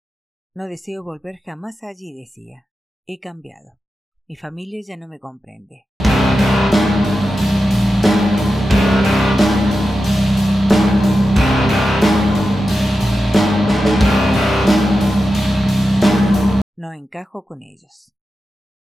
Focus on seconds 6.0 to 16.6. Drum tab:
HH |o-o-o-o-o-o-o-o-|o-o-o-o-o-o-o-o-|o-o-o-o-o-o-o---|o-o-o-o-o-o-o-o-|
SD |----o-------o---|----o-------o---|----o-------o-oo|----o-------o---|
BD |o---------------|o---------------|o---------------|o---------------|